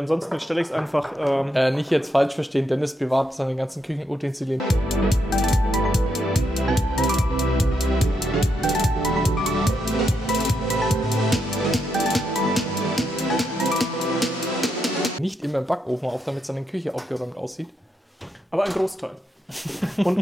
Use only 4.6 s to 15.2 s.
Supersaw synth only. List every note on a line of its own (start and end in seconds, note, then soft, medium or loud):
4.70 5.00 G3 loud
4.70 5.00 B3 medium
4.70 5.00 E4 medium
4.70 5.00 A4 medium
4.70 5.00 D5 loud
5.02 5.30 G3 medium
5.02 5.30 B3 medium
5.02 5.30 E4 medium
5.02 5.30 A4 medium
5.02 5.30 E5 loud
5.32 5.62 G3 medium
5.32 5.62 B3 medium
5.32 5.62 E4 medium
5.32 5.62 A4 medium
5.32 5.62 D5 medium
5.64 6.03 G3 medium
5.64 6.03 B3 medium
5.64 6.03 E4 medium
5.64 6.03 A4 medium
5.64 6.03 D5 medium
6.06 6.34 G3 medium
6.06 6.34 B3 medium
6.06 6.34 E4 medium
6.06 6.34 A4 medium
6.06 6.34 D5 loud
6.36 6.65 G3 loud
6.36 6.65 C4 medium
6.36 6.65 E4 medium
6.36 6.65 B4 medium
6.36 6.65 E5 loud
6.68 6.96 G3 medium
6.68 6.96 C4 medium
6.68 6.96 E4 medium
6.68 6.96 B4 medium
6.68 6.96 G5 loud
6.98 7.27 G3 medium
6.98 7.27 C4 medium
6.98 7.27 E4 medium
6.98 7.27 B4 medium
6.98 7.27 E5 loud
7.30 7.69 G3 medium
7.30 7.69 C4 medium
7.30 7.69 E4 medium
7.30 7.69 B4 medium
7.30 7.69 E5 medium
7.71 7.99 G3 medium
7.71 7.99 C4 medium
7.71 7.99 E4 medium
7.71 7.99 B4 medium
7.71 7.99 E5 loud
8.01 8.31 G3 medium
8.01 8.31 D4 medium
8.01 8.31 F#4 medium
8.01 8.31 A4 medium
8.01 8.31 E5 loud
8.33 8.61 G3 medium
8.33 8.61 D4 medium
8.33 8.61 F#4 medium
8.33 8.61 A4 medium
8.33 8.61 F#5 loud
8.63 8.93 G3 medium
8.63 8.93 D4 medium
8.63 8.93 F#4 medium
8.63 8.93 A4 medium
8.63 8.93 E5 loud
8.96 9.34 G3 medium
8.96 9.34 D4 medium
8.96 9.34 F#4 medium
8.96 9.34 A4 medium
8.96 9.34 E5 medium
9.37 9.65 G3 medium
9.37 9.65 D4 medium
9.37 9.65 F#4 medium
9.37 9.65 A4 medium
9.37 9.65 E5 loud
9.67 9.96 A3 loud
9.67 9.96 C4 medium
9.67 9.96 G4 medium
9.67 9.96 B4 medium
9.67 9.96 E5 loud
9.99 10.27 A3 medium
9.99 10.27 C4 medium
9.99 10.27 G4 medium
9.99 10.27 B4 medium
9.99 10.27 F#5 loud
10.29 10.58 A3 medium
10.29 10.58 C4 medium
10.29 10.58 G4 medium
10.29 10.58 B4 medium
10.29 10.58 E5 medium
10.61 11.00 A3 medium
10.61 11.00 C4 medium
10.61 11.00 G4 medium
10.61 11.00 B4 medium
10.61 11.00 E5 medium
11.02 11.30 A3 medium
11.02 11.30 C4 medium
11.02 11.30 G4 medium
11.02 11.30 B4 medium
11.02 11.30 E5 loud
11.32 11.62 G3 loud
11.32 11.62 B3 medium
11.32 11.62 E4 medium
11.32 11.62 A4 medium
11.32 11.62 D5 loud
11.64 11.92 G3 medium
11.64 11.92 B3 medium
11.64 11.92 E4 medium
11.64 11.92 A4 medium
11.64 11.92 E5 loud
11.94 12.24 G3 medium
11.94 12.24 B3 medium
11.94 12.24 E4 medium
11.94 12.24 A4 medium
11.94 12.24 D5 medium
12.27 12.65 G3 medium
12.27 12.65 B3 medium
12.27 12.65 E4 medium
12.27 12.65 A4 medium
12.27 12.65 D5 medium
12.68 12.96 G3 medium
12.68 12.96 B3 medium
12.68 12.96 E4 medium
12.68 12.96 A4 medium
12.68 12.96 D5 loud
12.98 13.27 G3 loud
12.98 13.27 C4 medium
12.98 13.27 E4 medium
12.98 13.27 B4 medium
12.98 13.27 E5 loud
13.30 13.58 G3 loud
13.30 13.58 C4 medium
13.30 13.58 E4 medium
13.30 13.58 B4 medium
13.30 13.58 G5 loud
13.60 13.89 G3 medium
13.60 13.89 C4 medium
13.60 13.89 E4 medium
13.60 13.89 B4 medium
13.60 13.89 E5 loud
13.92 14.31 G3 medium
13.92 14.31 C4 medium
13.92 14.31 E4 medium
13.92 14.31 B4 medium
13.92 14.31 E5 medium
14.33 14.61 G3 medium
14.33 14.61 C4 medium
14.33 14.61 E4 medium
14.33 14.61 B4 medium
14.33 14.61 E5 loud
14.63 14.93 G3 loud
14.63 14.93 D4 medium
14.63 14.93 F#4 medium
14.63 14.93 A4 medium
14.63 14.93 E5 loud
14.96 15.18 G3 medium
14.96 15.18 D4 medium
14.96 15.18 F#4 medium
14.96 15.18 A4 medium
14.96 15.18 F#5 loud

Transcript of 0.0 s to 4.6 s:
Ansonsten stelle ich es einfach. Ähm, Äh, nicht jetzt falsch verstehen, Dennis bewahrt seine ganzen Küchenutensilien